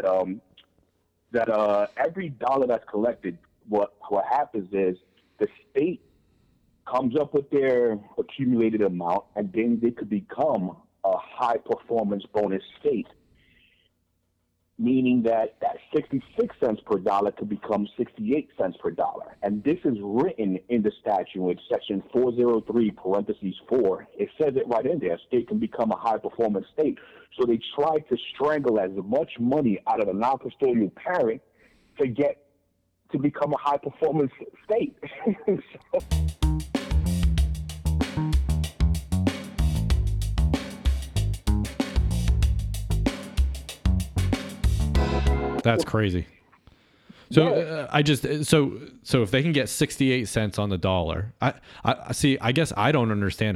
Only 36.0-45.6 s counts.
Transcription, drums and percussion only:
36.11 closed hi-hat medium
36.28 closed hi-hat soft
36.42 kick medium
36.42 closed hi-hat medium
36.60 closed hi-hat medium
36.75 snare medium
36.91 kick medium
36.91 closed hi-hat soft
37.06 open hi-hat medium
37.23 kick medium
37.23 closed hi-hat soft
37.38 kick loud
37.38 closed hi-hat medium
37.55 closed hi-hat soft
37.69 closed hi-hat medium
37.86 closed hi-hat soft
38.01 snare loud
38.33 kick medium
38.33 closed hi-hat medium
38.50 closed hi-hat medium
38.64 closed hi-hat medium
38.80 kick medium
38.95 closed hi-hat medium
39.12 closed hi-hat medium
39.27 snare loud
39.44 closed hi-hat soft
39.58 kick medium
39.58 open hi-hat medium
39.76 closed hi-hat soft
39.90 kick loud
39.90 closed hi-hat medium
40.07 closed hi-hat soft
40.22 closed hi-hat medium
40.38 kick medium
40.38 closed hi-hat medium
40.54 snare loud
40.70 closed hi-hat soft
40.85 kick medium
40.85 snare soft
40.85 open hi-hat soft
41.02 closed hi-hat medium
41.16 closed hi-hat loud
41.34 closed hi-hat soft
41.47 kick medium
41.47 closed hi-hat medium
41.64 snare soft
41.64 closed hi-hat medium
41.80 snare loud
41.96 kick medium
41.96 closed hi-hat soft
42.11 open hi-hat medium
42.28 kick medium
42.28 closed hi-hat soft
42.43 kick loud
42.43 closed hi-hat loud
42.59 closed hi-hat soft
42.74 closed hi-hat medium
42.91 closed hi-hat medium
43.06 snare loud
43.23 closed hi-hat soft
43.37 kick medium
43.37 closed hi-hat medium
43.55 closed hi-hat medium
43.69 closed hi-hat medium
43.85 kick medium
43.85 closed hi-hat soft
44.00 closed hi-hat medium
44.17 snare soft
44.17 closed hi-hat medium
44.33 snare medium
44.49 closed hi-hat soft
44.64 kick medium
44.64 open hi-hat medium
44.81 closed hi-hat medium
44.95 kick loud
44.95 crash loud
45.27 kick loud
45.27 closed hi-hat medium
45.59 snare loud

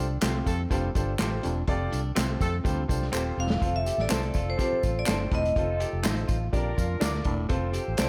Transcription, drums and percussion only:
0.21 snare loud
0.21 clap loud
0.21 closed hi-hat medium
0.21 tambourine medium
0.47 kick medium
0.47 closed hi-hat medium
0.47 tambourine soft
0.71 kick medium
0.71 closed hi-hat medium
0.71 tambourine soft
0.95 kick medium
0.95 closed hi-hat medium
0.95 tambourine medium
1.19 snare loud
1.19 clap medium
1.19 closed hi-hat medium
1.19 tambourine medium
1.43 closed hi-hat medium
1.43 tambourine soft
1.68 kick medium
1.68 closed hi-hat medium
1.93 closed hi-hat medium
1.93 tambourine medium
2.16 snare loud
2.16 clap medium
2.16 closed hi-hat medium
2.16 tambourine medium
2.41 kick medium
2.41 closed hi-hat medium
2.41 tambourine medium
2.65 kick medium
2.65 closed hi-hat medium
2.65 tambourine soft
2.89 kick medium
2.89 closed hi-hat medium
2.89 tambourine medium
3.02 snare soft
3.14 clap loud
3.14 tambourine medium
3.50 snare medium
3.62 kick loud
3.62 closed hi-hat medium
3.62 tambourine soft
3.86 closed hi-hat medium
3.86 tambourine medium
3.99 snare soft
4.10 snare loud
4.10 clap medium
4.10 closed hi-hat loud
4.10 tambourine medium
4.23 closed hi-hat soft
4.34 kick medium
4.34 closed hi-hat medium
4.34 tambourine soft
4.59 kick medium
4.59 closed hi-hat medium
4.59 tambourine soft
4.83 kick medium
4.83 closed hi-hat medium
4.83 tambourine medium
5.06 snare loud
5.06 clap loud
5.06 closed hi-hat medium
5.06 tambourine medium
5.32 kick medium
5.32 closed hi-hat medium
5.45 closed hi-hat soft
5.56 kick medium
5.56 closed hi-hat medium
5.80 closed hi-hat medium
5.80 tambourine medium
6.04 snare loud
6.04 clap medium
6.04 closed hi-hat loud
6.04 tambourine medium
6.16 closed hi-hat soft
6.28 kick medium
6.28 closed hi-hat medium
6.28 tambourine medium
6.53 kick medium
6.53 closed hi-hat medium
6.53 tambourine soft
6.78 kick medium
6.78 closed hi-hat medium
6.78 tambourine medium
7.02 snare loud
7.02 clap medium
7.02 closed hi-hat medium
7.02 tambourine loud
7.14 snare soft
7.24 kick medium
7.24 closed hi-hat medium
7.49 kick loud
7.49 closed hi-hat medium
7.74 closed hi-hat medium
7.74 tambourine soft
7.97 snare loud
7.97 clap loud
7.97 closed hi-hat medium
7.97 tambourine loud

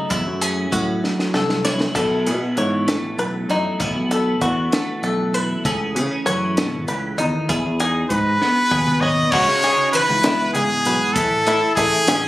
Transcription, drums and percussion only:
0.11 kick medium
0.11 closed hi-hat medium
0.42 closed hi-hat medium
0.72 kick medium
0.72 closed hi-hat medium
1.04 snare soft
1.19 snare soft
1.34 snare medium
1.49 snare medium
1.65 snare medium
1.80 snare medium
1.96 kick loud
1.96 closed hi-hat medium
1.96 crash medium
2.27 closed hi-hat medium
2.57 closed hi-hat medium
2.88 snare loud
2.88 closed hi-hat medium
3.19 closed hi-hat medium
3.50 closed hi-hat soft
3.80 kick medium
3.80 closed hi-hat medium
4.11 closed hi-hat medium
4.41 kick medium
4.41 closed hi-hat soft
4.72 snare loud
4.72 closed hi-hat medium
5.03 closed hi-hat medium
5.34 closed hi-hat soft
5.65 kick loud
5.65 closed hi-hat medium
5.96 closed hi-hat medium
6.27 closed hi-hat medium
6.57 snare loud
6.57 closed hi-hat medium
6.88 closed hi-hat medium
7.18 closed hi-hat soft
7.49 kick medium
7.49 closed hi-hat medium
7.80 closed hi-hat medium
8.10 kick medium
8.10 closed hi-hat medium
8.42 snare soft
8.71 kick medium
8.86 mid tom medium
9.01 floor tom medium
9.32 kick loud
9.32 crash loud
9.62 closed hi-hat medium
9.93 closed hi-hat medium
10.23 snare loud
10.23 closed hi-hat medium
10.55 closed hi-hat medium
10.85 closed hi-hat medium
11.16 kick loud
11.16 closed hi-hat loud
11.47 closed hi-hat medium
11.77 kick medium
11.77 closed hi-hat medium
12.08 snare loud
12.08 closed hi-hat loud

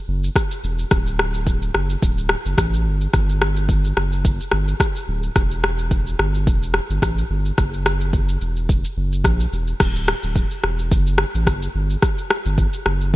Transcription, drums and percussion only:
0.24 shaker medium
0.36 kick medium
0.36 cross-stick medium
0.36 shaker medium
0.51 shaker medium
0.64 shaker soft
0.79 shaker soft
0.91 kick loud
0.91 cross-stick medium
0.91 shaker medium
1.07 shaker soft
1.19 cross-stick loud
1.34 shaker medium
1.47 kick medium
1.47 shaker medium
1.62 shaker medium
1.74 cross-stick medium
1.90 shaker soft
2.02 kick loud
2.02 shaker medium
2.18 shaker medium
2.29 cross-stick loud
2.46 shaker medium
2.58 kick medium
2.58 cross-stick medium
2.58 shaker medium
2.74 shaker medium
3.01 shaker soft
3.13 kick loud
3.13 cross-stick medium
3.13 shaker medium
3.29 shaker soft
3.42 cross-stick loud
3.56 shaker medium
3.69 kick medium
3.69 shaker medium
3.84 shaker medium
3.97 cross-stick medium
4.12 shaker soft
4.25 kick loud
4.25 shaker medium
4.40 shaker medium
4.51 cross-stick medium
4.68 shaker medium
4.80 kick loud
4.80 cross-stick medium
4.80 shaker medium
4.96 shaker medium
5.23 shaker soft
5.36 kick loud
5.36 cross-stick medium
5.36 shaker medium
5.51 shaker soft
5.64 cross-stick loud
5.79 shaker medium
5.91 kick medium
5.91 shaker medium
6.07 shaker medium
6.19 cross-stick medium
6.35 shaker soft
6.47 kick loud
6.47 shaker medium
6.63 shaker medium
6.74 cross-stick medium
6.90 shaker medium
7.02 kick loud
7.02 cross-stick medium
7.02 shaker medium
7.18 shaker medium
7.45 shaker soft
7.58 kick loud
7.58 cross-stick medium
7.58 shaker medium
7.73 shaker soft
7.86 cross-stick loud
7.86 shaker medium
8.01 shaker medium
8.13 kick medium
8.13 shaker medium
8.29 shaker medium
8.41 shaker soft
8.57 shaker soft
8.69 kick loud
8.69 shaker medium
8.85 shaker medium
9.12 shaker medium
9.24 kick loud
9.24 cross-stick medium
9.24 shaker medium
9.40 shaker medium
9.53 shaker soft
9.67 shaker soft
9.80 kick loud
9.80 cross-stick medium
9.80 crash medium
9.80 shaker medium
9.96 shaker soft
10.08 cross-stick loud
10.23 shaker medium
10.36 kick medium
10.36 shaker medium
10.51 shaker medium
10.64 cross-stick medium
10.79 shaker soft
10.92 kick loud
10.92 shaker medium
11.07 shaker medium
11.18 cross-stick loud
11.35 shaker medium
11.47 kick loud
11.47 cross-stick medium
11.47 shaker medium
11.62 shaker medium
11.90 shaker soft
12.02 kick loud
12.02 cross-stick medium
12.02 shaker medium
12.18 shaker medium
12.30 cross-stick loud
12.45 shaker medium
12.58 kick medium
12.58 shaker medium
12.73 shaker medium
12.86 cross-stick medium
13.01 shaker soft

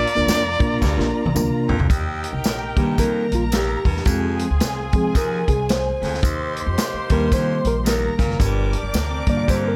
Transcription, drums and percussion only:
0.07 closed hi-hat medium
0.28 snare loud
0.28 closed hi-hat medium
0.28 tambourine loud
0.60 kick loud
0.60 closed hi-hat medium
0.82 kick medium
0.82 snare medium
0.82 tambourine medium
0.99 snare soft
1.26 high tom medium
1.36 mid tom medium
1.36 tambourine medium
1.69 floor tom loud
1.80 floor tom medium
1.90 kick loud
1.90 closed hi-hat medium
1.90 tambourine medium
2.24 closed hi-hat medium
2.44 snare loud
2.44 closed hi-hat medium
2.44 tambourine loud
2.77 kick medium
2.77 closed hi-hat medium
2.98 kick medium
2.98 closed hi-hat medium
2.98 tambourine medium
3.32 closed hi-hat medium
3.52 snare loud
3.52 closed hi-hat medium
3.52 tambourine medium
3.85 kick medium
3.85 open hi-hat medium
3.96 snare soft
4.05 kick loud
4.05 closed hi-hat medium
4.05 tambourine medium
4.39 closed hi-hat medium
4.60 snare loud
4.60 closed hi-hat medium
4.60 tambourine loud
4.93 kick loud
4.93 closed hi-hat medium
5.15 kick medium
5.15 closed hi-hat medium
5.15 tambourine medium
5.48 kick medium
5.48 closed hi-hat medium
5.69 snare loud
5.69 closed hi-hat medium
5.69 tambourine medium
6.03 snare soft
6.03 open hi-hat medium
6.14 snare soft
6.23 kick loud
6.23 closed hi-hat medium
6.23 tambourine medium
6.56 closed hi-hat medium
6.77 snare loud
6.77 closed hi-hat medium
6.77 tambourine loud
7.09 kick medium
7.09 closed hi-hat medium
7.32 kick medium
7.32 closed hi-hat medium
7.32 tambourine medium
7.65 closed hi-hat medium
7.86 snare loud
7.86 closed hi-hat medium
7.86 tambourine loud
8.19 kick medium
8.19 snare soft
8.19 closed hi-hat medium
8.30 snare soft
8.40 kick loud
8.40 closed hi-hat medium
8.40 tambourine medium
8.73 closed hi-hat medium
8.94 snare loud
8.94 closed hi-hat medium
8.94 tambourine loud
9.27 kick medium
9.27 closed hi-hat medium
9.48 kick medium
9.48 closed hi-hat medium
9.48 tambourine medium

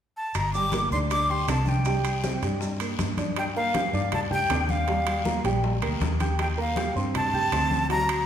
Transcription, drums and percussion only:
0.34 high bongo medium
0.34 high conga soft
0.34 high timbale medium
0.34 long guiro medium
0.34 claves medium
0.34 maracas medium
0.53 high conga soft
0.53 maracas medium
0.72 high bongo medium
0.72 high conga medium
0.72 high timbale medium
0.72 short guiro medium
0.72 maracas medium
0.91 high conga soft
0.91 short guiro medium
0.91 maracas soft
1.09 high bongo medium
1.09 high conga soft
1.09 high timbale medium
1.09 long guiro medium
1.09 claves medium
1.09 maracas medium
1.28 high conga soft
1.48 high bongo medium
1.48 low bongo medium
1.48 high conga soft
1.48 high timbale medium
1.48 low timbale medium
1.48 short guiro medium
1.48 claves medium
1.48 maracas medium
1.66 high conga medium
1.66 short guiro medium
1.66 maracas soft
1.85 high bongo medium
1.85 high conga soft
1.85 high timbale medium
1.85 long guiro medium
1.85 maracas medium
2.04 high bongo soft
2.04 high conga soft
2.04 high timbale medium
2.04 claves medium
2.04 maracas medium
2.24 high bongo medium
2.24 high conga medium
2.24 short guiro medium
2.24 maracas medium
2.42 high bongo soft
2.42 high conga soft
2.42 high timbale medium
2.42 short guiro medium
2.42 maracas soft
2.61 high bongo medium
2.61 high conga soft
2.61 long guiro medium
2.61 maracas medium
2.80 high conga soft
2.80 high timbale medium
2.80 claves medium
2.80 maracas medium
2.99 high bongo medium
2.99 low bongo medium
2.99 high conga medium
2.99 high timbale medium
2.99 short guiro medium
2.99 maracas medium
3.17 high bongo soft
3.17 high conga medium
3.17 high timbale medium
3.17 short guiro medium
3.17 maracas soft
3.36 high bongo medium
3.36 high conga soft
3.36 high timbale medium
3.36 long guiro medium
3.36 claves medium
3.56 high conga soft
3.74 high bongo medium
3.74 high conga medium
3.74 high timbale medium
3.74 short guiro medium
3.94 high conga soft
3.94 short guiro medium
4.12 high bongo medium
4.12 high conga soft
4.12 low conga medium
4.12 high timbale medium
4.12 long guiro medium
4.12 claves medium
4.31 high conga soft
4.31 low conga medium
4.49 high bongo medium
4.49 low bongo medium
4.49 high conga soft
4.49 high timbale medium
4.49 low timbale medium
4.49 short guiro medium
4.49 claves medium
4.69 high conga medium
4.69 short guiro medium
4.88 high bongo medium
4.88 high conga soft
4.88 high timbale medium
4.88 long guiro medium
5.07 high bongo soft
5.07 high conga soft
5.07 high timbale loud
5.07 claves medium
5.25 high bongo medium
5.25 high conga medium
5.25 short guiro medium
5.44 high bongo soft
5.44 high conga soft
5.44 high timbale medium
5.44 short guiro medium
5.63 high bongo medium
5.63 high conga soft
5.63 long guiro medium
5.82 high conga soft
5.82 high timbale medium
5.82 claves medium
6.01 high bongo medium
6.01 low bongo medium
6.01 high conga medium
6.01 high timbale medium
6.01 short guiro medium
6.20 high bongo soft
6.20 high conga medium
6.20 high timbale medium
6.20 short guiro medium
6.39 high bongo medium
6.39 high conga soft
6.39 high timbale medium
6.39 long guiro medium
6.39 claves medium
6.57 high conga soft
6.76 high bongo medium
6.76 high conga medium
6.76 high timbale medium
6.76 short guiro medium
6.95 high conga soft
6.95 short guiro medium
7.14 high bongo medium
7.14 high conga soft
7.14 low conga medium
7.14 high timbale medium
7.14 long guiro medium
7.14 claves medium
7.34 high conga soft
7.34 low conga medium
7.52 high bongo medium
7.52 low bongo medium
7.52 high conga soft
7.52 high timbale medium
7.52 short guiro medium
7.52 claves medium
7.71 high conga medium
7.71 short guiro medium
7.90 high bongo medium
7.90 high conga soft
7.90 high timbale medium
7.90 long guiro medium
8.09 high bongo soft
8.09 high conga soft
8.09 high timbale loud
8.09 claves medium

